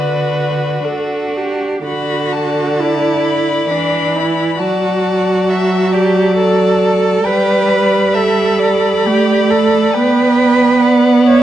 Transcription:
Already playing: D3 F#4 B4 D5
0.85 D4 A4
1.37 G4
1.86 D3 F#4 D5 B5
2.32 A5
2.78 E4 A5
3.25 B5
3.70 E3 D4 B5
4.16 E4
4.59 F#3 F#4 D5 A5
5.49 E5 A5
5.93 G4 D5
6.36 A4 A5
7.24 G3 B4 D5 G5
7.69 B5
8.13 A4 E5 B5
8.59 D5
9.06 A3 G4
9.51 A4
9.94 B3 B4 G5
10.82 D5 F#5
11.26 C#5 E5

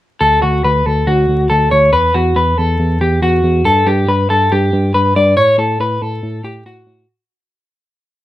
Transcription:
0.21 D2 A4
0.42 D2 F#4
0.64 D2 B4
0.86 D2 A4
1.07 D2 F#4
1.29 D2
1.50 D2 A4
1.71 D2 C#5
1.93 E2 B4
2.14 E2 F#4
2.35 E2 B4
2.58 E2 A4
2.79 E2
3.01 E2 G4
3.22 E2 F#4
3.43 E2
3.65 G2 A4
3.87 G2 G4
4.08 G2 B4
4.30 G2 A4
4.52 G2 G4
4.73 G2
4.94 G2 B4
5.16 G2 D5
5.37 A2 C#5
5.58 A2 A4
5.80 A2 B4
6.01 A2 A4
6.22 A2
6.44 A2 G4
6.65 A2 F#4
6.87 A2

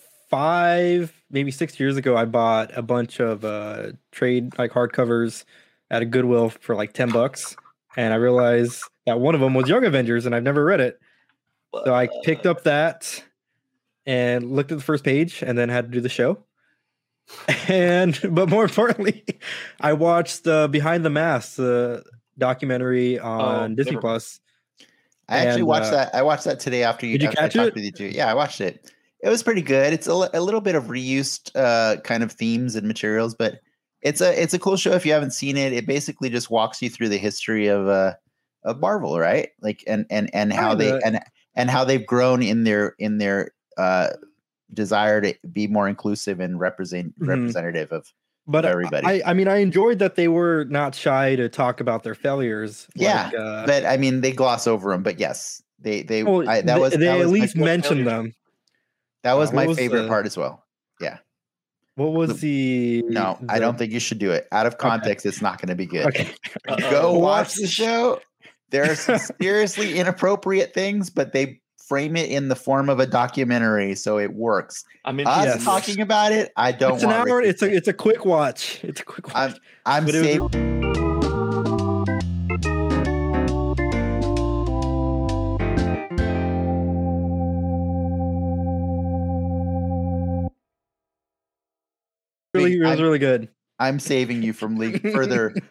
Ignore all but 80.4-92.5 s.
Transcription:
Already playing: A#1
80.40 D4 F4
80.52 C2 E3 A#3 D4, ride
80.82 G4 A#4
80.94 D2 E4 G#4, hi-hat pedal, ride
81.22 G4 A#4, snare, ride
81.36 A2
81.50 snare
81.65 E4 G4, snare
81.77 G2, hi-hat pedal, ride
82.06 C4 E4, ride
82.20 F2, ride
82.50 F4 A4
82.62 D#2 D#4 G#4, hi-hat pedal, ride
82.90 D3 F#3 C4 D#4, snare, ride
83.04 D2 D4 F#4, ride
83.33 D3 F#3 C4 D#4
83.47 C2, hi-hat pedal, ride
83.77 D4 F4, ride
83.91 G1 F3 A#3 D4 F4, ride
84.21 snare
84.34 A#1, hi-hat pedal, ride
84.66 C4 E4, ride
84.80 C2, ride
85.27 G1, hi-hat pedal, ride
85.59 F3 A3 D#4 G4
85.69 F3
85.77 F2 A3 C4, kick, snare
85.87 D#4
85.94 G4
86.10 F3
86.17 F2 A3 C4, kick, crash
86.28 D#4
86.35 G4

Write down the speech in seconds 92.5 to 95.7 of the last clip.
really it was I'm, really good. I'm saving you from le- further